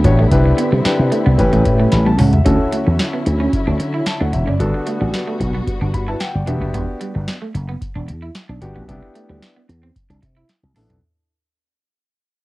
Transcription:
Already playing: string section D3 G3 B3 E4
0.04 slap bass A1, grand piano D4 F#4 G4 C#5, muted clean electric guitar stroke, kick, closed hi-hat
0.19 clean electric guitar A3
0.31 slap bass C2, string section D3 C4, grand piano D4 E4 G4 B4, kick, closed hi-hat
0.45 muted clean electric guitar stroke
0.58 clean electric guitar B3, closed hi-hat
0.72 slap bass C3, clean electric guitar G3
0.85 grand piano D4 E4 G4 B4, muted clean electric guitar stroke, muted slap bass stroke, snare, closed hi-hat
1.00 slap bass C3
1.12 clean electric guitar A3, closed hi-hat
1.26 slap bass C2, clean electric guitar B3
1.38 slap bass A1, string section C#3 G3 A3, grand piano C#4 E4 G4 B4, kick, closed hi-hat
1.53 slap bass A1, clean electric guitar A3, closed hi-hat
1.65 slap bass A2, muted clean electric guitar stroke, kick, closed hi-hat
1.80 clean electric guitar A3
1.92 slap bass A1, grand piano B5, muted clean electric guitar stroke, snare, closed hi-hat
2.06 clean electric guitar B3, grand piano A5, high tom
2.19 slap bass C#2, clean electric guitar C#4, grand piano F#5, mid tom, open hi-hat
2.33 grand piano E5, closed hi-hat, floor tom
2.45 slap bass D2, string section D3 F#3 C#4 E4, grand piano C#4 E4 F#4 A4, clean electric guitar C#4, kick, closed hi-hat
2.72 clean electric guitar A3, closed hi-hat
2.87 slap bass E2, muted clean electric guitar stroke
2.99 snare, closed hi-hat
3.13 clean electric guitar B3
3.26 slap bass D2, muted clean electric guitar stroke, closed hi-hat
3.40 clean electric guitar C#4
3.53 kick, closed hi-hat
3.67 slap bass D2, clean electric guitar D4
3.80 slap bass D3, muted clean electric guitar stroke, closed hi-hat
3.94 clean electric guitar E4
4.06 grand piano A5, snare, closed hi-hat
4.20 slap bass D2, clean electric guitar D4, grand piano F#5
4.33 slap bass E1, grand piano E5, muted clean electric guitar stroke, kick, closed hi-hat
4.47 slap bass F#1, clean electric guitar C#4, grand piano D5
4.59 slap bass G1, string section G3 B3 F#4, grand piano B3 D4 F#4 A4, kick, closed hi-hat
4.74 muted clean electric guitar stroke
4.87 clean electric guitar A3, closed hi-hat
5.01 slap bass A1, clean electric guitar G3
5.14 snare, closed hi-hat
5.27 clean electric guitar A3
5.40 slap bass B1, muted clean electric guitar stroke, kick, closed hi-hat
5.54 clean electric guitar B3
5.67 kick, closed hi-hat
5.81 slap bass G1, clean electric guitar D4
5.94 slap bass G2, grand piano B5, muted clean electric guitar stroke, kick, closed hi-hat
6.08 clean electric guitar E4, grand piano B4 A5
6.20 grand piano F#5 G5, muted clean electric guitar stroke, snare, closed hi-hat
6.35 slap bass G1, grand piano D5
6.47 slap bass E1, grand piano B3 D4 F#4 G4 E5, clean electric guitar D4, string section E4, closed hi-hat
6.61 slap bass F#1, clean electric guitar B3, kick
6.74 slap bass E1, clean electric guitar B3, kick, closed hi-hat
7.01 clean electric guitar G3, closed hi-hat
7.15 slap bass G1, muted clean electric guitar stroke
7.28 snare, closed hi-hat
7.42 clean electric guitar A3
7.55 slap bass F#1, muted clean electric guitar stroke, closed hi-hat
7.69 clean electric guitar B3
7.81 kick, closed hi-hat
7.95 slap bass E1, clean electric guitar D4
8.08 slap bass E2, muted clean electric guitar stroke, closed hi-hat
8.22 clean electric guitar E4
8.35 snare, closed hi-hat
8.49 slap bass B1, clean electric guitar D4
8.61 slap bass G1, grand piano B3 D4 F#4 G4, muted clean electric guitar stroke, kick, closed hi-hat
8.76 slap bass A1, clean electric guitar B3
8.88 slap bass C2, grand piano B3 D4 E4 G4, kick, closed hi-hat
9.03 muted clean electric guitar stroke
9.15 clean electric guitar A3, closed hi-hat
9.29 slap bass D2, clean electric guitar G3
9.42 snare, closed hi-hat
9.56 clean electric guitar B3
9.69 slap bass E2, muted clean electric guitar stroke, closed hi-hat
9.83 clean electric guitar C4
9.96 kick, closed hi-hat
10.10 slap bass C2, clean electric guitar D4, closed hi-hat
10.22 slap bass C3, muted clean electric guitar stroke, kick, closed hi-hat
10.37 clean electric guitar E4
10.49 muted clean electric guitar stroke, snare, closed hi-hat
10.63 slap bass C2, high tom
10.76 slap bass A1, grand piano B3 D4 E4 A4, clean electric guitar D4, mid tom, open hi-hat
10.90 slap bass B1, clean electric guitar C4, closed hi-hat, floor tom

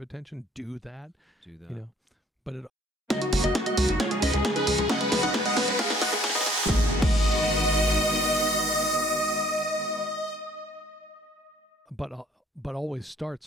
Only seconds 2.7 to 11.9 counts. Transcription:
3.10 string section C#3 F#3 A#3 D#4, synth arpeggio sound G#3, supersaw synth F#4 D#5, digital synth lead D#5, kick, snare, closed hi-hat, riser
3.22 synth arpeggio sound D#4, digital synth lead F#4, supersaw synth F#4, closed hi-hat
3.33 analog synth bass F#1, string section C#3 F#3 A#3 D#4, synth arpeggio sound G#3, digital synth lead F#4, supersaw synth F#4, kick, open hi-hat
3.44 analog synth bass F#1, synth arpeggio sound G#3, supersaw synth F#4 D#5, digital synth lead D#5, closed hi-hat
3.55 string section C#3 F#3 A#3 D#4, synth arpeggio sound C#4, digital synth lead F#4, kick, snare, closed hi-hat
3.66 synth arpeggio sound G#3, supersaw synth F#4 D#5, digital synth lead D#5, closed hi-hat
3.77 analog synth bass C#2, string section C#3 F#3 A#3 D#4, synth arpeggio sound G#3, digital synth lead F#4, supersaw synth F#4, open hi-hat
3.89 analog synth bass F#1, synth arpeggio sound D#4, digital synth lead F#4, supersaw synth F#4, closed hi-hat
4.00 string section C#3 F3 G#3 D#4, synth arpeggio sound G#3, supersaw synth F4 C#5, digital synth lead C#5, kick, snare, closed hi-hat
4.11 synth arpeggio sound G#3, digital synth lead G#4, supersaw synth G#4, closed hi-hat
4.22 analog synth bass C#2, string section C#3 F3 G#3 D#4, synth arpeggio sound C#4, supersaw synth B4 D#5, digital synth lead D#5, open hi-hat
4.33 analog synth bass C#2, synth arpeggio sound G#3, digital synth lead G#4, supersaw synth G#4, closed hi-hat
4.45 string section C#3 F3 G#3 D#4, synth arpeggio sound G#3, digital synth lead G#4, supersaw synth G#4, kick, snare, closed hi-hat
4.56 synth arpeggio sound D#4, supersaw synth G#4 B4, digital synth lead B4, closed hi-hat
4.67 analog synth bass C#2, string section C#3 F3 G#3 D#4, synth arpeggio sound G#3, digital synth lead G#4, supersaw synth G#4, open hi-hat
4.78 analog synth bass C#2, synth arpeggio sound G#3, digital synth lead G#4, supersaw synth G#4, closed hi-hat
4.89 string section C#3 F#3 B3 F#4, synth arpeggio sound C#4, supersaw synth D#5 F#5, digital synth lead F#5, kick, snare, closed hi-hat
5.01 synth arpeggio sound G#3, supersaw synth B4, digital synth lead B4, closed hi-hat
5.12 analog synth bass B1, string section C#3 F#3 B3 F#4, synth arpeggio sound G#3, digital synth lead B4, supersaw synth B4, snare, open hi-hat
5.23 analog synth bass B1, synth arpeggio sound D#4, supersaw synth D#5 F#5, digital synth lead F#5, closed hi-hat
5.34 string section C#3 F#3 B3 F#4, synth arpeggio sound G#3, digital synth lead B4, supersaw synth B4, kick, snare, closed hi-hat
5.45 synth arpeggio sound G#3, supersaw synth D#5 F#5, digital synth lead F#5, closed hi-hat
5.57 analog synth bass F#1, string section C#3 F#3 B3 F#4, synth arpeggio sound C#4, digital synth lead B4, supersaw synth B4, kick, snare, open hi-hat
5.68 analog synth bass B1, synth arpeggio sound G#3, digital synth lead B4, supersaw synth B4, closed hi-hat
5.79 string section D#3 G#3 B3 F#4, synth arpeggio sound G#3, supersaw synth G#4 F5, digital synth lead F5, kick, snare, closed hi-hat
5.90 synth arpeggio sound D#4, digital synth lead G#4, supersaw synth G#4, snare, closed hi-hat
6.01 analog synth bass G#1, string section D#3 G#3 B3 F#4, synth arpeggio sound G#3, supersaw synth D#5 F#5, digital synth lead F#5, snare, open hi-hat
6.12 analog synth bass G#1, synth arpeggio sound G#3, digital synth lead G#4, supersaw synth G#4, snare, closed hi-hat
6.24 string section D#3 G#3 B3 F#4, synth arpeggio sound C#4, digital synth lead G#4, supersaw synth G#4, kick, snare, closed hi-hat
6.29 snare
6.35 synth arpeggio sound G#3, supersaw synth B4 D#5, digital synth lead D#5, snare, closed hi-hat
6.41 snare
6.46 analog synth bass G#1, string section D#3 G#3 B3 F#4, synth arpeggio sound G#3, digital synth lead G#4, supersaw synth G#4, snare, open hi-hat
6.52 snare
6.57 analog synth bass G#1, synth arpeggio sound D#4, digital synth lead G#4, supersaw synth G#4, snare, closed hi-hat
6.63 snare
6.69 analog synth bass G#1, string section D#3 G#3 B3 F#4, synth arpeggio sound G#3, digital synth lead D#5, supersaw synth D#5, kick, snare, impact
7.02 analog synth bass G#1, synth arpeggio sound G#3, digital synth lead D#5, supersaw synth D#5, kick, crash

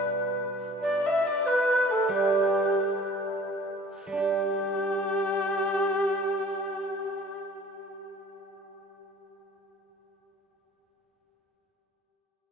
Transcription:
Already playing: guzheng B2 G3 B3 D4 G4
0.81 xiao D5, erhu D5
1.03 xiao E5, erhu E5
1.24 xiao D5, erhu D5
1.46 xiao B4, erhu B4
1.90 xiao A4, erhu A4
2.09 guzheng G3
2.13 xiao G4, erhu G4
4.07 guzheng G3
4.12 guzheng D4
4.17 guzheng G4, erhu G4, xiao G4

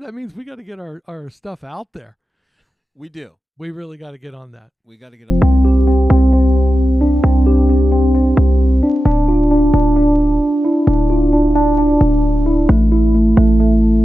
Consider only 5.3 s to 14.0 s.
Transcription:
Already playing: tine electric piano F3 C4
5.42 808-style bass C2, tine electric piano C4
5.65 tine electric piano G4
5.87 tine electric piano C4
6.10 808-style bass C2, tine electric piano C4
6.33 tine electric piano C4
7.01 tine electric piano D4
7.24 808-style bass C2, tine electric piano C4
7.46 tine electric piano G4
7.69 tine electric piano C4
7.92 tine electric piano C4
8.15 tine electric piano C4
8.37 808-style bass C2
8.83 tine electric piano D4
9.05 808-style bass D1, tine electric piano D4
9.28 tine electric piano F4
9.51 tine electric piano D4
9.74 808-style bass D1, tine electric piano D4
9.96 tine electric piano D4
10.65 tine electric piano E4
10.87 808-style bass D1, tine electric piano D4
11.10 tine electric piano F4
11.33 tine electric piano D4
11.55 tine electric piano D4
11.78 tine electric piano D4
12.01 808-style bass D1
12.46 tine electric piano E4
12.69 808-style bass A1, tine electric piano A3
12.92 tine electric piano E4
13.15 tine electric piano A3
13.37 808-style bass A1, tine electric piano A3
13.60 tine electric piano A3

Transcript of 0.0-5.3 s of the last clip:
that means we got to get our our stuff out there. we do. We really got to get on that. We got to get